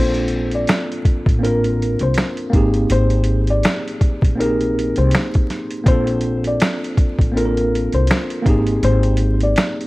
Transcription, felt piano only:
0.00 0.50 C5 loud
0.55 0.87 D5 medium
1.43 2.01 A#4 medium
2.03 2.87 C5 medium
2.92 3.46 C5 medium
3.50 3.83 D5 medium
4.40 4.94 A#4 medium
4.98 5.83 C5 medium
5.88 6.42 C5 loud
6.47 6.79 D5 medium
7.37 7.94 A#4 medium
7.94 8.79 C5 medium
8.84 9.39 C5 medium
9.43 9.76 D5 medium

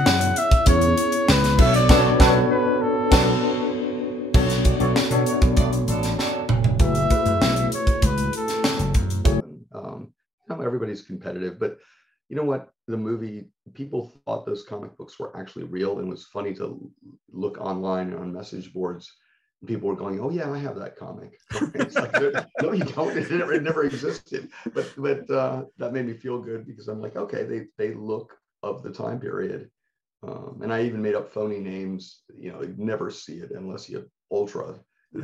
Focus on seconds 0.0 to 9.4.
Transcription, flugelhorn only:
0.00 0.40 F#5 loud
0.38 0.68 E5 loud
0.69 1.25 C#5 loud
1.30 1.58 B4 medium
1.60 1.74 E5 loud
1.75 2.21 D5 loud
2.51 2.83 B4 medium
2.82 3.73 A4 medium
6.81 7.69 E5 loud
7.74 8.07 C#5 medium
8.05 8.35 B4 medium
8.36 8.92 A4 medium

